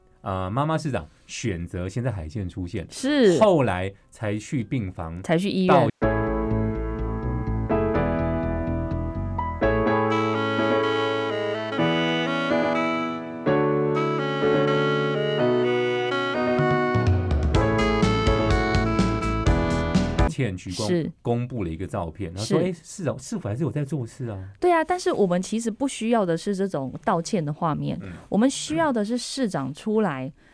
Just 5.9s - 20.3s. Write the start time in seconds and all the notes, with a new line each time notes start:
6.02 A1 A2 A3 E4 G#4 C#5
6.26 A1
6.51 A1
6.75 A1
6.99 A1
7.23 B1
7.47 A1
7.70 F#1 A3 E4 G#4 E5
7.94 E1 E3 B3 E4 G#4 D5
8.19 E1
8.43 E1
8.67 E1
8.91 E1
9.15 F#1
9.38 E1 B5
9.61 A1 A3 E4 G#4 C#5 E5
9.86 A2 A3 E4 G#4 C#5
10.11 E4
10.35 C#4
10.58 A3 E4 G#4 C#5
10.70 A3 E4 G#4 C#5
10.83 C#4
11.31 G#3
11.54 A3
11.72 C#4
11.78 E3 B3 E4 G#4 D5
12.27 C#4
12.50 B3 D4 E4 G#4 D5
12.62 B3 E4 G#4 D5
12.75 E4
13.46 D3 A3 D4 F#4 C#5
13.96 E4
14.19 C#4
14.42 A3 D4 F#4 A4
14.54 D3 A3 F#4 C#5
14.67 C#4
15.15 G#3
15.38 B2 A3 B3 D#4 F#4 D#5
15.64 B3
16.11 C#4
16.34 B3 D#4 F#4 D#5
16.46 B3 D#4 F#4 D#5
16.58 F#4, high tom
16.70 high tom
16.95 mid tom
17.07 mid tom
17.31 floor tom
17.43 floor tom
17.54 A1 A2 A3 E4 G#4 C5, kick, closed hi-hat
17.61 C#5
17.78 A1 G#4, closed hi-hat
18.02 A1 A4, snare, closed hi-hat
18.26 A1 A3 E4 G#4 C#5, kick, closed hi-hat
18.38 A3 E4 G#4 C#5
18.50 F#4, kick, closed hi-hat
18.74 A1, kick, closed hi-hat
18.85 E4
18.99 A1, snare, closed hi-hat
19.21 A1 E4, closed hi-hat
19.46 E1 E3 B3 D4 E4 G#4 D5, kick, closed hi-hat
19.70 E1, closed hi-hat
19.95 E1, snare, closed hi-hat
20.18 E1 B3 E4 G#4 D5, kick, closed hi-hat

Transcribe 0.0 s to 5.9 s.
啊、妈妈市长选择先在海线出现，是。后来才去病房才去医院道。